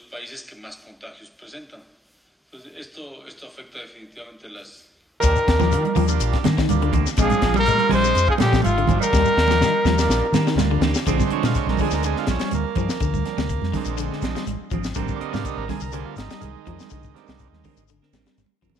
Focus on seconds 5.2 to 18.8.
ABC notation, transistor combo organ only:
X:1
M:4/4
L:1/16
Q:1/4=123
K:Bbmix
V:1 name="Transistor combo organ"
z3 [G,B,DF]2 z2 [G,B,DF]2 z3 [G,B,DF]2 z2 | [A,CDF]2 z3 [A,CDF]2 z3 [A,CDF]2 z2 [A,CDG]2 | z3 [G,B,DF]2 z2 [G,B,DF]2 z3 [G,B,DF]2 z2 | z2 [c_d] f d B A B A F _D2 B,4- |
B,8 z8 | z2 [de] f e B A B A F E2 [E,A,]4- | [E,A,]8 z8 |]
V:2 name="Transistor combo organ" clef=bass
z16 | z16 | z16 | [D,A,C]8 [D,A,C]2 z6 |
z6 [D,A,C]6 z4 | [D,G,B,C]6 z2 [D,G,B,C]2 z6 | z2 [D,G,B,C]2 z12 |]